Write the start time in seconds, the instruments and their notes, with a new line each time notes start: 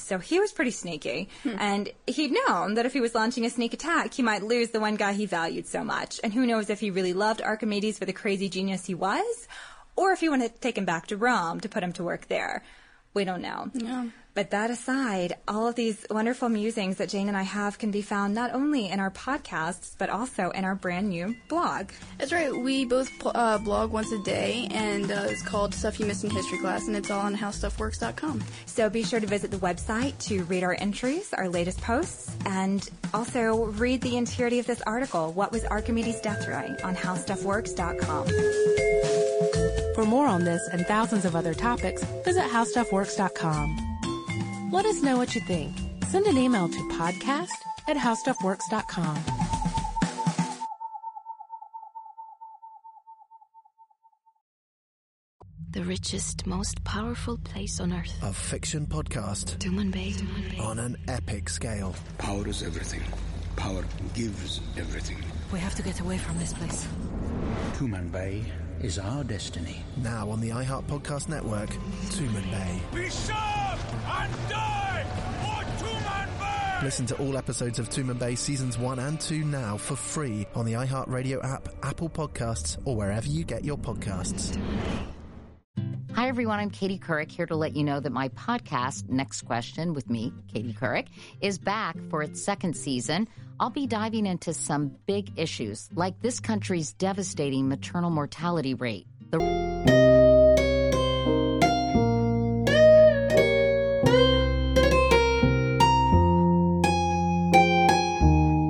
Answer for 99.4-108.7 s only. Already playing: upright bass F1, grand piano F3 F4 G4 G#4, steel-string acoustic guitar F5
99.85 upright bass C2, grand piano C3, steel-string acoustic guitar D#5
100.57 steel-string acoustic guitar C#5
100.92 steel-string acoustic guitar C5
101.25 grand piano C4 D#4 A#4
101.62 steel-string acoustic guitar F5
101.94 upright bass A#1, grand piano A#3
102.67 steel-string acoustic guitar D#5
103.14 steel-string acoustic guitar C#5
103.30 grand piano G4, steel-string acoustic guitar D#5
103.34 grand piano A#4 C#5, steel-string acoustic guitar C#5
104.03 upright bass C2, grand piano C4, steel-string acoustic guitar C5
104.76 steel-string acoustic guitar C5
104.83 steel-string acoustic guitar C#5
104.91 steel-string acoustic guitar C5
105.11 steel-string acoustic guitar A#4
105.42 upright bass C2, grand piano C4
105.80 steel-string acoustic guitar A#5
106.12 upright bass F2, grand piano F3
106.84 steel-string acoustic guitar G#5
107.52 grand piano F4 G#4 C5, steel-string acoustic guitar G5
107.89 steel-string acoustic guitar G#5
108.21 upright bass D#2, grand piano D#3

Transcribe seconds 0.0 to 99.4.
So he was pretty sneaky, hmm. and he'd known that if he was launching a sneak attack, he might lose the one guy he valued so much. And who knows if he really loved Archimedes for the crazy genius he was, or if he wanted to take him back to Rome to put him to work there. We don't know. Yeah. But that aside, all of these wonderful musings that Jane and I have can be found not only in our podcasts, but also in our brand new blog. That's right. We both uh, blog once a day, and uh, it's called Stuff You Missed in History Class, and it's all on HowStuffWorks.com. So be sure to visit the website to read our entries, our latest posts, and also read the entirety of this article, What Was Archimedes' Death Ray, on HowStuffWorks.com. For more on this and thousands of other topics, visit HowStuffWorks.com. Let us know what you think. Send an email to podcast at howstuffworks.com. The richest, most powerful place on earth. A fiction podcast. Tumanbay. On an epic scale. Power is everything. Power gives everything. We have to get away from this place. Tumanbay is our destiny. Now on the iHeart Podcast Network, Tumanbay. We serve and die for Tumanbay! Listen to all episodes of Tumanbay seasons 1 and 2 now for free on the iHeartRadio app, Apple Podcasts, or wherever you get your podcasts. Hi, everyone. I'm Katie Couric here to let you know that my podcast, Next Question with me, Katie Couric, is back for its second season. I'll be diving into some big issues like this country's devastating maternal mortality rate, the